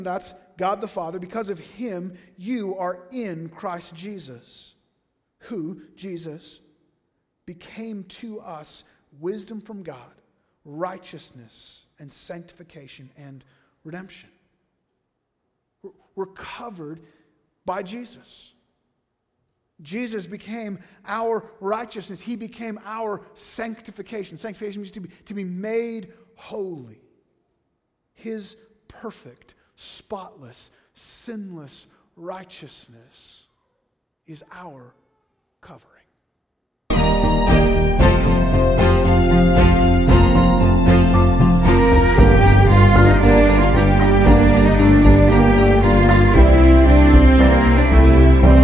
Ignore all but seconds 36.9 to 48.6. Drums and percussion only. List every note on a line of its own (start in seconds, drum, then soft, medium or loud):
37.49 taiko medium
38.00 taiko medium
39.57 taiko medium
40.09 taiko medium
41.40 taiko mid medium
41.66 taiko low-mid medium
41.92 taiko low medium
42.18 taiko loud
42.96 taiko loud
43.74 taiko medium
44.01 taiko rim soft
44.27 taiko loud
45.05 taiko medium
45.83 taiko medium
46.35 taiko loud
47.13 taiko medium
47.92 taiko medium
48.43 taiko loud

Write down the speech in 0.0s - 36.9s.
that's God the Father, because of him, you are in Christ Jesus, who, Jesus, became to us wisdom from God, righteousness and sanctification and redemption. We're covered by Jesus. Jesus became our righteousness. He became our sanctification. Sanctification means to be, to be made holy. His perfect, spotless, sinless righteousness is our covering.